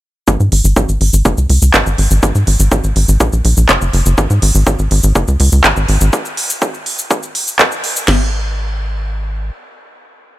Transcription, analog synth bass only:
0.28 0.37 G#1 loud
0.40 0.49 G#2 medium
0.52 0.62 G#1 medium
0.64 0.74 G#1 medium
0.76 0.86 G#1 loud
0.89 0.98 G#1 medium
1.01 1.10 G#1 medium
1.13 1.22 G#1 medium
1.25 1.35 F#1 medium
1.38 1.47 C#2 medium
1.50 1.59 C#2 medium
1.62 1.71 C#2 medium
1.74 1.84 G#1 loud
1.86 1.96 G#1 medium
1.98 2.08 G#1 medium
2.11 2.20 G#1 medium
2.23 2.32 G#1 loud
2.35 2.44 G#2 medium
2.47 2.57 G#1 medium
2.60 2.69 G#1 medium
2.72 2.81 G#1 loud
2.84 2.93 G#1 medium
2.96 3.05 G#1 medium
3.08 3.18 G#1 medium
3.20 3.30 A#1 medium
3.33 3.42 A#1 medium
3.45 3.54 A#1 medium
3.57 3.66 A#1 medium
3.69 3.79 F#1 loud
3.82 3.91 F#1 medium
3.93 4.03 F#1 medium
4.06 4.15 F#1 medium
4.18 4.27 G#1 loud
4.30 4.40 G#2 medium
4.42 4.52 G#1 medium
4.55 4.64 G#1 medium
4.67 4.76 G#1 loud
4.79 4.88 G#1 medium
4.91 5.01 G#1 medium
5.04 5.13 G#1 medium
5.15 5.25 F#1 loud
5.28 5.37 C#2 medium
5.40 5.49 C#2 medium
5.52 5.62 C#2 medium
5.64 5.74 G#1 loud
5.77 5.86 G#1 medium
5.89 5.98 G#1 medium
6.01 6.10 G#1 medium
8.08 9.51 G#1 medium

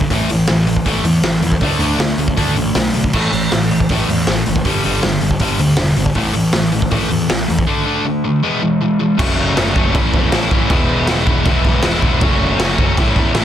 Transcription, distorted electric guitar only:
0.11 0.29 A2 medium
0.11 0.29 E3 medium
0.11 0.29 A3 loud
0.30 0.47 A2 medium
0.30 0.47 E3 medium
0.49 0.66 A2 medium
0.49 0.66 E3 medium
0.67 0.84 A2 medium
0.67 0.84 E3 medium
0.85 1.03 A2 medium
0.85 1.04 E3 medium
0.85 1.04 A3 loud
1.04 1.22 A2 medium
1.04 1.22 E3 medium
1.23 1.41 A2 medium
1.23 1.41 E3 medium
1.43 1.60 A2 medium
1.43 1.60 E3 medium
1.62 1.80 D3 medium
1.62 1.80 A3 medium
1.62 1.80 D4 medium
1.81 1.98 D3 loud
1.81 1.99 A3 loud
1.81 2.00 D4 loud
1.99 2.16 D3 medium
1.99 2.17 A3 medium
2.19 2.36 D3 medium
2.19 2.36 A3 medium
2.37 2.55 D3 medium
2.37 2.56 A3 medium
2.37 2.56 D4 loud
2.57 2.74 D3 medium
2.57 2.74 A3 medium
2.76 2.93 D3 medium
2.76 2.93 A3 medium
2.94 3.11 D3 medium
2.94 3.12 A3 medium
3.13 3.31 A2 medium
3.13 3.31 E3 medium
3.13 3.32 A3 medium
3.32 3.49 A2 medium
3.32 3.49 E3 medium
3.51 3.68 A2 medium
3.51 3.69 E3 medium
3.72 3.88 A2 medium
3.72 3.88 E3 medium
3.91 4.08 A2 medium
3.91 4.08 E3 loud
3.91 4.09 A3 loud
4.10 4.26 A2 medium
4.10 4.26 E3 medium
4.28 4.45 A2 medium
4.28 4.45 E3 medium
4.47 4.63 A2 medium
4.47 4.64 E3 medium
4.65 4.83 G2 medium
4.65 4.83 D3 medium
4.65 4.83 G3 medium
4.84 5.02 G2 medium
4.84 5.02 D3 loud
4.84 5.02 G3 medium
5.03 5.20 G2 medium
5.03 5.20 D3 medium
5.22 5.39 G2 medium
5.22 5.39 D3 medium
5.41 5.58 G2 medium
5.41 5.58 D3 loud
5.41 5.59 G3 medium
5.59 5.76 G2 medium
5.59 5.77 D3 medium
5.77 5.95 G2 medium
5.77 5.95 D3 medium
5.97 6.14 G2 medium
5.97 6.15 D3 medium
6.16 6.33 A2 medium
6.16 6.34 E3 medium
6.16 6.34 A3 medium
6.34 6.52 A2 medium
6.34 6.52 E3 medium
6.54 6.71 A2 medium
6.54 6.71 E3 medium
6.72 6.90 A2 medium
6.72 6.90 E3 medium
6.91 7.09 A2 medium
6.91 7.09 E3 medium
6.91 7.10 A3 loud
7.10 7.27 A2 medium
7.10 7.28 E3 medium
7.29 7.46 A2 medium
7.29 7.47 E3 medium
7.48 7.65 A2 medium
7.48 7.66 E3 medium
7.67 7.85 D3 medium
7.67 7.85 A3 medium
7.67 7.85 D4 medium
7.86 8.04 D3 medium
7.86 8.04 A3 loud
7.86 8.05 D4 loud
8.06 8.23 D3 medium
8.06 8.23 A3 medium
8.24 8.41 D3 medium
8.24 8.42 A3 medium
8.43 8.61 E3 medium
8.43 8.61 G#3 medium
8.43 8.62 B3 loud
8.63 8.79 E3 medium
8.63 8.80 G#3 medium
8.81 8.98 E3 medium
8.81 8.98 G#3 medium
9.00 9.17 E3 medium
9.00 9.17 G#3 medium
9.18 9.55 F#2 loud
9.18 9.55 C#3 loud
9.18 9.56 F#3 medium
9.18 9.56 A3 loud
9.18 9.56 C#4 loud
9.56 9.74 F#2 medium
9.56 9.75 C#3 medium
9.56 9.74 F#3 medium
9.56 9.75 A3 medium
9.56 9.76 C#4 medium
9.75 9.93 F#2 medium
9.75 9.93 C#3 medium
9.75 9.93 F#3 loud
9.75 9.93 A3 loud
9.75 9.94 C#4 medium
9.94 10.30 A2 medium
9.94 10.31 E3 loud
9.94 10.32 A3 loud
9.94 10.32 C#4 loud
9.94 10.32 E4 loud
10.32 10.49 A2 medium
10.32 10.50 E3 medium
10.32 10.51 A3 medium
10.32 10.51 C#4 medium
10.32 10.51 E4 loud
10.50 10.68 A2 medium
10.50 10.67 E3 medium
10.50 10.69 A3 medium
10.50 10.69 C#4 medium
10.50 10.69 E4 loud
10.68 11.07 E3 medium
10.68 11.07 G#3 medium
10.68 11.08 B3 medium
10.68 11.08 E4 medium
11.08 11.25 E3 medium
11.08 11.26 G#3 loud
11.08 11.26 B3 medium
11.08 11.27 E4 medium
11.27 11.44 E3 loud
11.27 11.44 G#3 loud
11.27 11.45 B3 loud
11.27 11.45 E4 loud
11.46 11.83 E3 loud
11.46 11.83 G#3 loud
11.46 11.84 B3 loud
11.46 11.84 E4 medium
11.84 12.02 E3 medium
11.84 12.02 G#3 medium
11.84 12.03 B3 medium
11.84 12.03 E4 loud
12.03 12.20 E3 medium
12.03 12.20 G#3 loud
12.03 12.21 B3 medium
12.03 12.21 E4 loud
12.22 12.59 F#3 medium
12.22 12.59 A3 medium
12.22 12.60 C#4 loud
12.22 12.61 F#4 loud
12.60 12.77 F#3 medium
12.60 12.77 A3 medium
12.60 12.78 C#4 medium
12.60 12.78 F#4 medium
12.79 12.96 F#3 loud
12.79 12.96 A3 medium
12.79 12.96 C#4 loud
12.79 12.96 F#4 loud
12.97 13.35 A2 medium
12.97 13.34 E3 medium
12.97 13.36 A3 loud
12.97 13.35 C#4 loud
12.97 13.36 E4 loud
13.35 13.44 A2 medium
13.35 13.44 E3 medium
13.35 13.44 A3 loud
13.35 13.44 C#4 medium
13.35 13.44 E4 loud

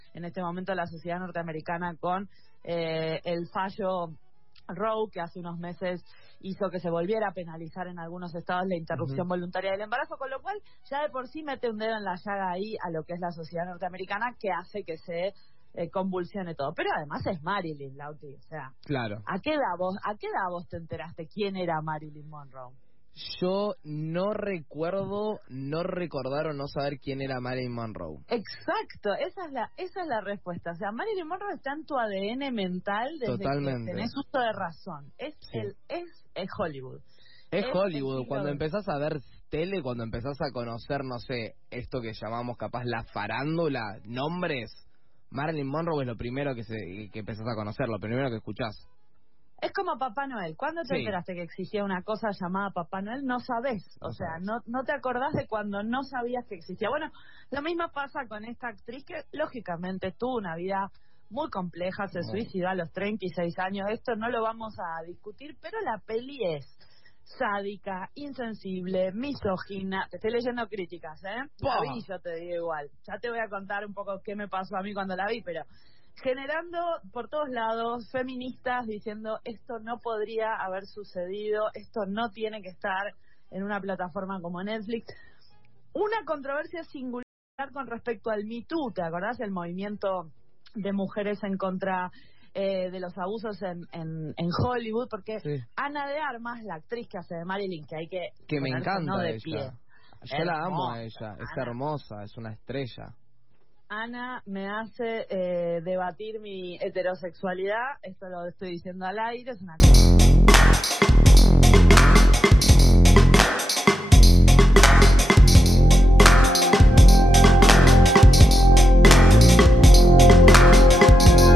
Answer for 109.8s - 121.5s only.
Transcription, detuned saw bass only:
109.84 110.72 F1 loud
111.09 111.26 D#1 medium
111.27 112.33 F1 loud
112.52 112.68 F1 medium
112.69 113.41 F1 loud
114.12 115.19 F1 loud
115.37 115.54 F1 medium
115.55 116.43 F1 loud
116.80 116.97 D#1 medium
116.98 118.04 F1 loud
118.23 118.40 F1 medium
118.41 119.32 F1 loud
119.30 119.83 A#1 medium
119.84 120.90 F1 loud
121.09 121.25 F1 medium
121.27 121.55 F1 loud

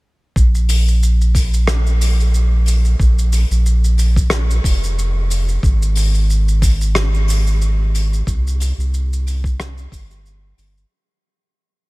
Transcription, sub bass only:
0.36 2.95 A#1 medium
3.00 3.45 A#1 loud
3.51 4.60 A#1 medium
4.64 5.58 F1 medium
5.63 8.22 G#1 loud
8.27 8.72 C2 loud
8.78 9.87 C2 loud
9.92 10.53 G1 medium
10.58 10.85 G1 loud

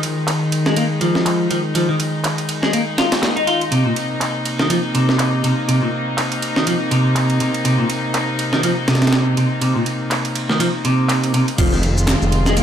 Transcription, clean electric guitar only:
0.66 0.76 G#3 medium
0.77 0.84 A#3 medium
1.01 1.49 F3 medium
1.50 1.58 F3 medium
1.75 1.87 F3 medium
1.89 1.95 D#3 medium
2.62 2.73 G#3 medium
2.73 2.81 A#3 medium
2.98 3.11 F4 medium
3.36 3.46 D#4 medium
3.47 3.61 F4 medium
3.72 3.84 C3 loud
3.86 3.91 A#2 medium
4.60 4.69 D#3 medium
4.70 4.77 F3 medium
4.95 5.43 C3 medium
5.44 5.51 C3 medium
5.68 5.81 C3 loud
5.82 5.88 A#2 medium
6.56 6.67 D#3 medium
6.67 6.75 F3 medium
6.91 7.40 C3 medium
7.41 7.48 C3 medium
7.65 7.77 C3 loud
7.79 7.85 A#2 medium
8.53 8.63 D#3 medium
8.64 8.71 F3 medium
8.88 9.36 C3 loud
9.37 9.45 C3 medium
9.62 9.74 C3 medium
9.76 9.81 A#2 medium
10.49 10.59 D#3 medium
10.60 10.68 F3 medium
10.85 11.33 C3 loud
11.34 11.42 C3 medium
11.59 11.71 F3 loud
11.73 11.78 D#3 medium
12.47 12.57 G#3 medium
12.57 12.63 A#3 medium

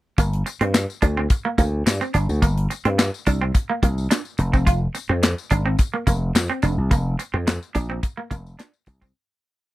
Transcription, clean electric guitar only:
0.18 0.29 A#3 medium
0.46 muted clean electric guitar stroke soft
0.61 0.71 C4 medium
0.74 muted clean electric guitar stroke soft
1.02 1.13 D4 medium
1.17 1.27 C4 medium
1.30 muted clean electric guitar stroke soft
1.45 1.55 A#3 medium
1.58 1.69 A#3 medium
1.86 muted clean electric guitar stroke soft
2.01 2.11 C4 medium
2.14 2.25 D4 medium
2.42 2.53 A#3 medium
2.70 muted clean electric guitar stroke soft
2.85 2.95 C4 medium
2.98 muted clean electric guitar stroke soft
3.27 3.38 D4 medium
3.41 3.51 C4 medium
3.54 muted clean electric guitar stroke soft
3.70 3.79 A#3 medium
3.83 3.94 A#3 medium
4.11 4.21 D4 medium
4.39 muted clean electric guitar stroke soft
4.53 4.63 C4 medium
4.67 4.78 F4 medium
4.95 muted clean electric guitar stroke soft
5.09 5.19 C4 medium
5.23 muted clean electric guitar stroke soft
5.51 5.62 D4 medium
5.66 5.75 C4 medium
5.79 muted clean electric guitar stroke soft
5.94 6.03 A#3 medium
6.07 6.18 A#3 medium
6.35 muted clean electric guitar stroke soft
6.50 6.59 C4 medium
6.63 6.74 D4 medium
6.91 7.02 A#3 medium
7.19 muted clean electric guitar stroke soft
7.34 7.43 C4 medium
7.47 muted clean electric guitar stroke soft
7.75 7.86 D4 medium
7.90 7.99 C4 medium
8.03 muted clean electric guitar stroke soft
8.17 8.27 A#3 medium
8.31 8.42 A#3 medium
8.59 8.70 D4 medium
8.87 muted clean electric guitar stroke soft
9.02 9.11 C4 medium

